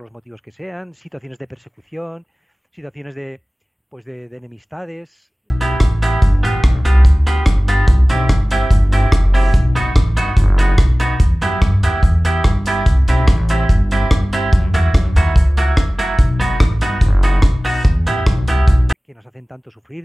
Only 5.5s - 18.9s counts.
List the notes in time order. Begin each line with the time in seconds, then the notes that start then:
Already playing: B1
5.61 B3 E4 G4, closed hi-hat
5.80 A1, kick, cross-stick, closed hi-hat
6.02 B3 E4 G4, closed hi-hat
6.22 G1, kick, closed hi-hat
6.43 A1 B3 F4 G4, closed hi-hat
6.63 B1, muted clean electric guitar stroke, kick, cross-stick, closed hi-hat
6.85 C2 B3 F4 G4, closed hi-hat
7.05 D2, muted clean electric guitar stroke, kick, closed hi-hat
7.27 B3 F4 G4, closed hi-hat
7.46 G1, kick, cross-stick, closed hi-hat
7.68 B3 F4 G4, closed hi-hat
7.88 C2, kick, closed hi-hat
8.09 B1 C4 E4 G4, closed hi-hat
8.29 G1, muted clean electric guitar stroke, kick, cross-stick, closed hi-hat
8.51 C4 E4 G4, closed hi-hat
8.70 G1, muted clean electric guitar stroke, kick, closed hi-hat
8.92 C4 E4 G4, closed hi-hat
9.12 F#1, kick, cross-stick, closed hi-hat
9.34 C4 E4 G4, open hi-hat
9.54 B1, kick, closed hi-hat
9.75 F#1 B3 D#4 F#4, closed hi-hat
9.96 A1, muted clean electric guitar stroke, kick, cross-stick, closed hi-hat
10.17 G1 B3 D#4 F#4, closed hi-hat
10.37 F#1, muted clean electric guitar stroke, kick, closed hi-hat
10.58 B3 D#4 F#4, closed hi-hat
10.78 B1, kick, cross-stick, closed hi-hat
11.00 B3 D#4 F#4, closed hi-hat
11.20 E2, kick, closed hi-hat
11.41 F#2 B3 E4 G4, closed hi-hat
11.62 G2, muted clean electric guitar stroke, kick, cross-stick, closed hi-hat
11.83 D#2 B3 E4 G4, closed hi-hat
12.03 E2, muted clean electric guitar stroke, kick, closed hi-hat
12.25 B3 E4 G4, closed hi-hat
12.44 G1, kick, cross-stick, closed hi-hat
12.66 B3 E4 G4, closed hi-hat
12.86 C2, kick, closed hi-hat
13.08 B1 C4 E4 G4, closed hi-hat
13.28 A1, muted clean electric guitar stroke, kick, cross-stick, closed hi-hat
13.49 C4 E4 G4, closed hi-hat
13.69 G1, muted clean electric guitar stroke, kick, closed hi-hat
13.91 C4 E4 G4, closed hi-hat
14.11 G1, kick, cross-stick, closed hi-hat
14.33 C4 E4 G4, closed hi-hat
14.53 F#2, kick, closed hi-hat
14.74 E2 A#3 E4 F#4, closed hi-hat
14.94 F#2, muted clean electric guitar stroke, kick, cross-stick, closed hi-hat
15.16 D#2 A#3 E4 F#4, closed hi-hat
15.36 C#2, muted clean electric guitar stroke, kick, closed hi-hat
15.57 A#3 E4 F#4, closed hi-hat
15.77 F#1, kick, cross-stick, closed hi-hat
15.99 A#3 E4 F#4, closed hi-hat
16.18 B1, kick, closed hi-hat
16.40 F#1 B3 D#4 F#4, closed hi-hat
16.60 A1, muted clean electric guitar stroke, kick, cross-stick, closed hi-hat
16.81 G1 B3 D#4 F#4, closed hi-hat
17.01 F#1, muted clean electric guitar stroke, kick, closed hi-hat
17.23 B3 D#4 F#4, closed hi-hat
17.42 B1, kick, cross-stick, closed hi-hat
17.65 B3 D#4 F#4, open hi-hat
17.84 E2, kick, closed hi-hat
18.07 A1 B3 E4 G4, closed hi-hat
18.26 B1, muted clean electric guitar stroke, kick, cross-stick, closed hi-hat
18.48 C2 B3 E4 G4, closed hi-hat
18.68 B1, muted clean electric guitar stroke, kick, closed hi-hat
18.89 closed hi-hat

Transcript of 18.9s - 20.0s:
que nos hacen tanto sufrir,